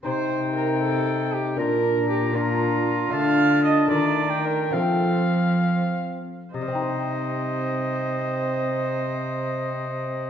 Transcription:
X:1
M:6/8
L:1/16
Q:3/8=71
K:Cdor
V:1 name="Oboe"
g12 | b6 b6 | a6 a3 g3 | f8- f2 z2 |
e12- | e12 |]
V:2 name="Viola"
c4 B2 A4 G2 | B4 G2 F6 | f4 e2 d4 B2 | A6 z6 |
c12- | c12 |]
V:3 name="Trombone"
E12 | D6 D6 | D6 D6 | C8- C2 z2 |
C12- | C12 |]
V:4 name="Lute"
[CE]12 | [B,DF]6 [B,DF]6 | [A,DF]6 [A,DF]6 | [A,CF]12 |
[C,G,CEc]12- | [C,G,CEc]12 |]
V:5 name="Lute" clef=bass
C,12 | B,,12 | D,6 E,6 | F,8- F,2 z2 |
z12 | z12 |]
V:6 name="Cello" clef=bass
C,12 | B,,12 | D,6 E,6 | F,8- F,2 z2 |
C,12- | C,12 |]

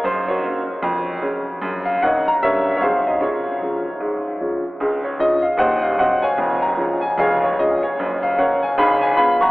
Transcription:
X:1
M:4/4
L:1/16
Q:"Swing" 1/4=151
K:Db
V:1 name="Upright piano"
c2 [GBd]12- [GBd]2 | z2 f2 [deg]2 b2 [Bd=e]3 d [Acf]2 _e2 | [FAd]12- [FAd]2 z2 | z2 d2 e2 f2 [ceg]2 f2 [ceg]2 [dfa]2- |
[dfa]2 b4 a2 [Adf]2 d2 e2 d2 | z2 f2 [Bdg]2 a2 [fa_c']2 a2 [fac']2 [gbd']2 |]
V:2 name="Upright piano" clef=bass
G,,4 [B,D]4 F,,4 [A,D]4 | G,,4 [B,DE]4 [=G,,=G,B,D]4 [A,,_G,A,C]4 | D,4 [F,A,D]4 A,,4 [F,A,D]4 | [D,,D,]4 [F,A,D]4 [E,,,E,,]4 [G,C]4 |
[F,,,F,,]4 [F,A,D]4 [F,,,F,,]4 [F,A,D]4 | [G,,,G,,]4 [B,D]4 [A,,,A,,]4 [A,_CF]4 |]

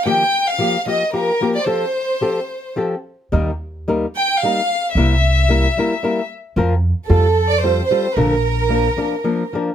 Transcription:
X:1
M:3/4
L:1/16
Q:1/4=111
K:Fmix
V:1 name="Violin section"
g3 f3 e2 B3 d | c8 z4 | z6 g2 f4 | =e8- e2 z2 |
z4 A3 d c2 c2 | B8- B2 z2 |]
V:2 name="Nylon-string guitar"
[E,F,B,FG]2 z2 [F,B,FG]2 [F,B,FG]2 [F,B,FG]2 [F,B,FG]2 | [F,CGA]2 z2 [F,CGA]2 z2 [F,CGA]2 z2 | [E,G,B,EB]2 z2 [G,B,EB]2 z2 [G,B,EB]2 z2 | [C,G,B,=EB]2 z2 [G,B,EB]2 [G,B,EB]2 [G,B,EB]2 z2 |
[F,CFB]2 z2 [G,CFA]2 z2 [G,CFA]2 [G,CFA]2 | [B,,D,F,B,DB]2 z2 [F,B,DB]2 [F,B,DB]2 [F,B,DB]2 [F,B,DB]2 |]
V:3 name="Upright bass" clef=bass
z12 | z12 | E,,8 z4 | C,,8 z4 |
F,,4 F,,8 | B,,,8 z4 |]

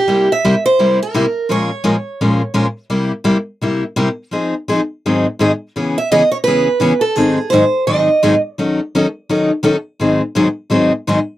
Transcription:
X:1
M:4/4
L:1/16
Q:"Swing" 1/4=169
K:Cphr
V:1 name="Steel-string acoustic guitar"
G2 =e4 c4 B6 | d12 z4 | z16 | z16 |
[K:C#m] z2 e2 d2 c2 B6 A2 | G4 ^B4 d6 z2 | z16 | z16 |]
V:2 name="Steel-string acoustic guitar"
[C,G,B,=EG]2 z2 [C,G,B,EG] z3 [C,G,B,EG]2 z2 [C,G,B,EG] z3 | [B,,F,A,DFB]2 z2 [B,,F,A,DFB] z3 [B,,F,A,DFB]2 z2 [B,,F,A,DFB] z3 | [C,G,B,=EG]2 z2 [C,G,B,EG] z3 [C,G,B,EG]2 z2 [C,G,B,EG] z3 | [F,CEA]2 z2 [F,CEA] z3 [A,,E,_G,CEA]2 z2 [A,,E,G,CEA] z3 |
[K:C#m] [C,E,B,CG]2 z2 [C,E,B,CG] z3 [C,E,B,CG]2 z2 [C,E,B,CG] z3 | [G,,D,F,^B,DG]2 z2 [G,,D,F,B,DG] z3 [G,,D,F,B,DG]2 z2 [G,,D,F,B,DG] z3 | [D,F,CDA]2 z2 [D,F,CDA] z3 [D,F,CDA]2 z2 [D,F,CDA] z3 | [G,,D,F,^B,DG]2 z2 [G,,D,F,B,DG] z3 [G,,D,F,B,DG]2 z2 [G,,D,F,B,DG] z3 |]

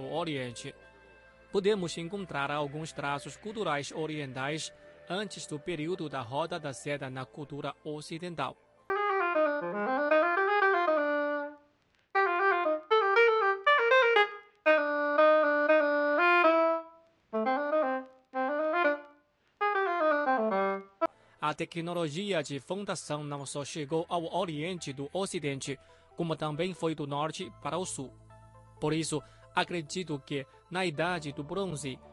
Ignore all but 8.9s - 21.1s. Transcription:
X:1
M:4/4
L:1/8
Q:"Swing" 1/4=237
K:Dphr
V:1 name="Tenor saxophone"
_A G F E D F, _A, C | D E F G _A G F E | D4 z4 | z G F G F E z A |
G B A G z d B c | B _A z3 E D2- | D E2 D2 E D2- | D F2 =E3 z2 |
z2 A, C D E C z | z2 C D E F D z | z4 _A G F E | D C A, G,2 z2 =E |]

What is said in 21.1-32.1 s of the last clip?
A tecnologia de fundação não só chegou ao Oriente do Ocidente, como também foi do Norte para o Sul. Por isso, acredito que, na Idade do Bronze,